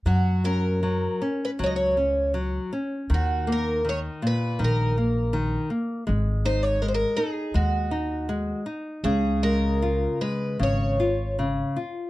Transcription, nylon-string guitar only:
X:1
M:4/4
L:1/8
Q:1/4=80
K:F#
V:1 name="Nylon-string guitar" clef=bass
F, C F, C F, C F, C | D, A, D, A,, D, A, D, A, | G, D G, D G, D G, D | C, G, E G, C, E C, E |]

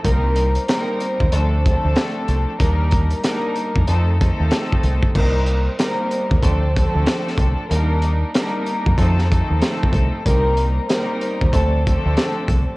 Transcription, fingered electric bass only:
X:1
M:4/4
L:1/16
Q:"Swing 16ths" 1/4=94
K:Cdor
V:1 name="Fingered electric bass" clef=bass
C,,4 z3 E,, D,,3 D,, z2 C,, z | E,,4 z3 F,, F,,3 E,, z2 C,, z | C,,4 z3 E,, D,,3 D,, z2 C,, z | E,,4 z3 F,, F,,3 E,, z2 C,, z |
C,,4 z3 E,, D,,3 D,, z2 C,, z |]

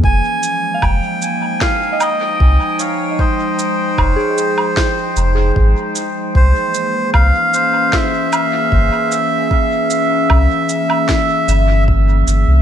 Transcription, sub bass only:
X:1
M:4/4
L:1/16
Q:1/4=76
K:Fm
V:1 name="Sub bass" clef=bass
F,,, z3 F,,, z6 z C,, z3 | z4 F,,, z4 z F,,,2 A,,, z3 | C,, z3 C,, z6 z G,,, z3 | z4 C,, z4 z G,,,4 G,,, C,, |]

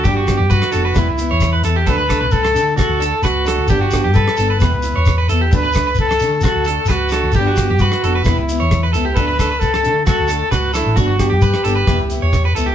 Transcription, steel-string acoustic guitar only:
X:1
M:4/4
L:1/8
Q:1/4=132
K:D
V:1 name="Steel-string acoustic guitar"
[F,B,D] [B,D] z [B,D] [G,B,E] [B,E] z [B,E] | [F,A,D] [A,D] z [A,D] z [A,D] z [A,D] | [F,B,D] [B,D] z [B,D] [G,B,E] [B,E] z [B,E] | [F,A,D] [A,D] z [A,D] z [A,D] z [A,D] |
[F,B,D] [B,D] z [B,D] [G,B,E] [B,E] z [B,E] | [F,A,D] [A,D] z [A,D] z [A,D] z [A,D] | [F,B,D] [B,D] z [B,D] [G,B,E] [B,E] z [B,E] |]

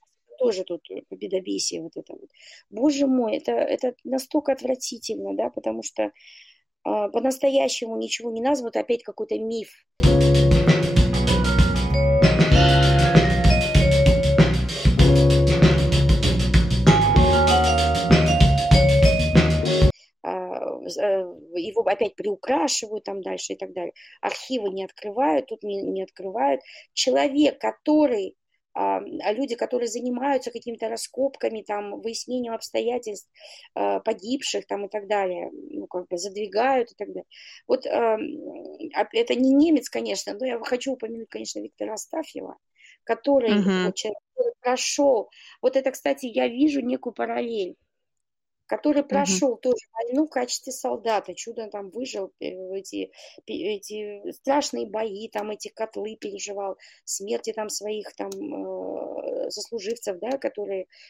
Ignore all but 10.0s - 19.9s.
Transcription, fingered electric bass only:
X:1
M:4/4
L:1/16
Q:"Swing 16ths" 1/4=97
K:C#mix
V:1 name="Fingered electric bass" clef=bass
C,,4 z2 B,,,6 C,,2 B,,, z | C,,4 B,,,2 B,,, z C,,2 z C,, B,,,2 z B,,, | C,,4 C,,2 C,, z B,,,2 z B,,, G,,,2 D,,2- | D,,4 D,,2 C,, z C,,2 z D,, D,,2 z C,, |]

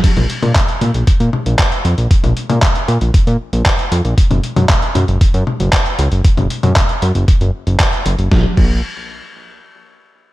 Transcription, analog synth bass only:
X:1
M:4/4
L:1/16
Q:1/4=116
K:Bbm
V:1 name="Analog synth bass" clef=bass
z B,,, z B,, z2 B,, B,,, z B,, z B,,, z2 F,, B,,, | z B,,, z B,, z2 B,, B,,, z B,, z B,,, z2 F,, B,,, | z G,,, z G,, z2 G,, G,,, z G,, z G,,, z2 D,, G,,, | z G,,, z G,, z2 G,, G,,, z G,,, z G,,, z2 G,,, G,,, |
B,,, z B,,,2 z12 |]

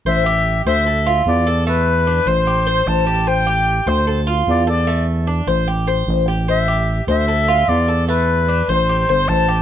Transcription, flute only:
X:1
M:4/4
L:1/8
Q:1/4=150
K:Am
V:1 name="Flute"
e3 e3 d2 | B3 c3 a2 | g3 c2 z d d- | d z6 z |
e3 e3 d2 | B3 c3 a2 |]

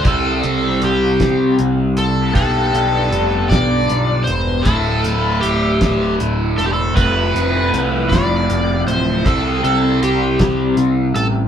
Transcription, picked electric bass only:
X:1
M:6/8
L:1/8
Q:3/8=52
K:C
V:1 name="Picked electric bass" clef=bass
C,, C,, C,, C,, C,, C,, | B,,, B,,, F,,, B,,, B,,, E,,, | D,,, D,,, D,,, D,,, D,,, E,,, | F,,, F,,, C,, F,,, F,,, D,,, |
C,, C,, C,, C,, C,, A,,, |]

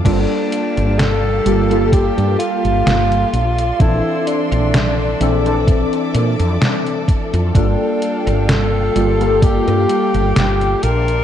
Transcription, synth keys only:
X:1
M:4/4
L:1/16
Q:"Swing 16ths" 1/4=64
K:Gdor
V:1 name="Synth keys"
[G,B,FA]6 [G,B,FG] [G,B,FA]6- [G,B,FA] z2 | [E,CDA]6 [E,CDA] [E,CDA]8- [E,CDA] | [G,B,FA]6 [G,B,FG] [G,B,FA]6- [G,B,FA] z2 |]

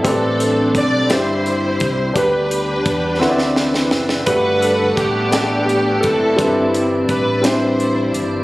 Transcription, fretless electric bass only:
X:1
M:6/8
L:1/8
Q:3/8=57
K:G
V:1 name="Fretless electric bass" clef=bass
A,,,2 B,,, G,,,2 C,, | D,,2 E,, D,,2 F,,, | G,,,2 A,,,3 F,,, | G,,,2 A,,,3 G,,, |]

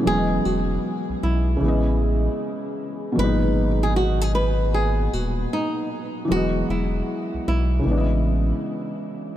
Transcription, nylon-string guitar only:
X:1
M:4/4
L:1/16
Q:"Swing 16ths" 1/4=77
K:G#m
V:1 name="Nylon-string guitar"
G2 F4 E6 z4 | B3 G F G B2 G2 F2 D2 z2 | F2 E4 E6 z4 |]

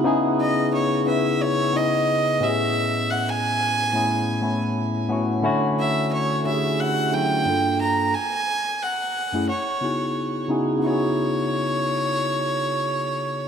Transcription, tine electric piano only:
X:1
M:4/4
L:1/16
Q:"Swing 16ths" 1/4=89
K:C#m
V:1 name="Tine electric piano"
[C,B,DEG]6 [C,B,CEB]4 [C,B,DEG]4 [A,,B,CE=G^G]2- | [A,,B,CE=G^G]6 z [A,,B,CEG]3 [A,,B,CEB]4 [A,,B,CEF]2 | [=D,A,CEF]6 [D,A,CE=G^G]4 [D,F,A,CE]2 [=G,,_B,=D=FA]4 | z6 z [F,,A,CEG] z2 [C,B,DEFG]4 [C,B,DEFG]2 |
[C,B,DEFG]16 |]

